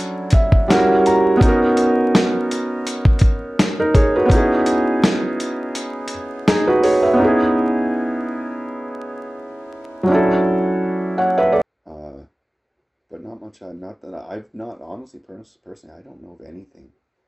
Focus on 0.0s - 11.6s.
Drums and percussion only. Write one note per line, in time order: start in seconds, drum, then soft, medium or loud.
0.31 kick loud
0.31 closed hi-hat medium
0.52 kick medium
0.70 snare loud
0.70 closed hi-hat medium
1.06 closed hi-hat medium
1.41 kick loud
1.41 closed hi-hat medium
1.77 closed hi-hat medium
2.15 snare loud
2.15 closed hi-hat medium
2.51 closed hi-hat medium
2.87 closed hi-hat medium
3.05 kick medium
3.19 kick medium
3.19 closed hi-hat medium
3.59 snare loud
3.59 closed hi-hat medium
3.95 kick medium
3.95 closed hi-hat medium
4.30 kick loud
4.30 closed hi-hat medium
4.66 closed hi-hat medium
5.04 snare loud
5.04 closed hi-hat medium
5.40 closed hi-hat medium
5.75 closed hi-hat medium
6.08 closed hi-hat medium
6.48 snare loud
6.48 closed hi-hat medium
6.83 open hi-hat soft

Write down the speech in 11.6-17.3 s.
uh, but not much. Uh, not that I, I've not honestly pers- personally. I don't know of anything